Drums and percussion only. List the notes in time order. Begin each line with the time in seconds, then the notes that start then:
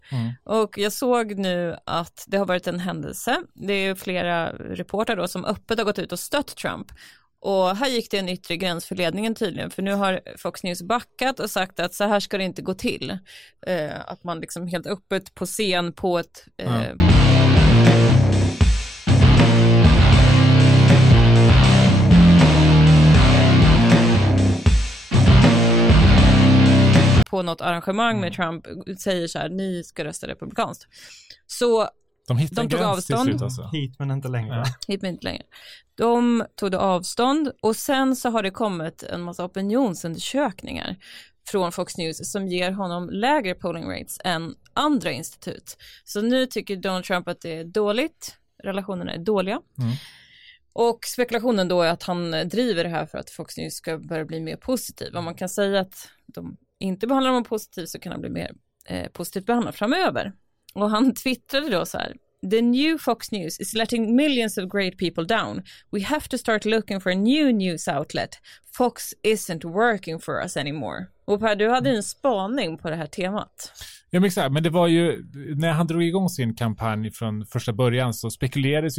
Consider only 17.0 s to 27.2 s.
17.09 kick, open hi-hat
17.57 kick, open hi-hat
17.85 snare, open hi-hat
18.32 open hi-hat
18.61 kick, open hi-hat
19.09 open hi-hat
19.23 kick
19.37 snare, open hi-hat
19.84 kick, open hi-hat
19.98 kick
20.12 kick, open hi-hat
20.60 open hi-hat
20.88 snare, open hi-hat
21.12 kick
21.36 open hi-hat
21.50 kick
21.64 open hi-hat
22.11 kick, open hi-hat
22.39 snare, open hi-hat
22.87 open hi-hat
23.14 kick, open hi-hat
23.62 kick, open hi-hat
23.90 snare, open hi-hat
24.38 open hi-hat
24.66 kick, open hi-hat
25.14 open hi-hat
25.28 kick
25.42 snare, open hi-hat
25.90 kick, open hi-hat
26.04 kick
26.18 kick, open hi-hat
26.66 open hi-hat
26.93 snare, open hi-hat
27.18 kick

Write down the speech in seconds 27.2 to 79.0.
på något arrangemang med Trump säger så här, ni ska rösta republikanskt. Så De hittade De tog gräns avstånd. till slut alltså. Hit men inte längre. Ja. hit men inte längre. De tog då avstånd och sen så har det kommit en massa opinionsundersökningar från Fox News som ger honom lägre polling rates än andra institut. Så nu tycker Donald Trump att det är dåligt, relationerna är dåliga. Mm. Och spekulationen då är att han driver det här för att Fox News ska börja bli mer positiv. Om man kan säga att de inte behandlar honom positivt så kan han bli mer eh, positivt behandlad framöver. Och han twittrade då så här. The new Fox News is letting millions of great people down. We have to start looking for a new news outlet. Fox isn't working for us anymore. Och Per, du hade en spaning på det här temat. Ja, men exakt. Men det var ju, när han drog igång sin kampanj från första början så spekulerades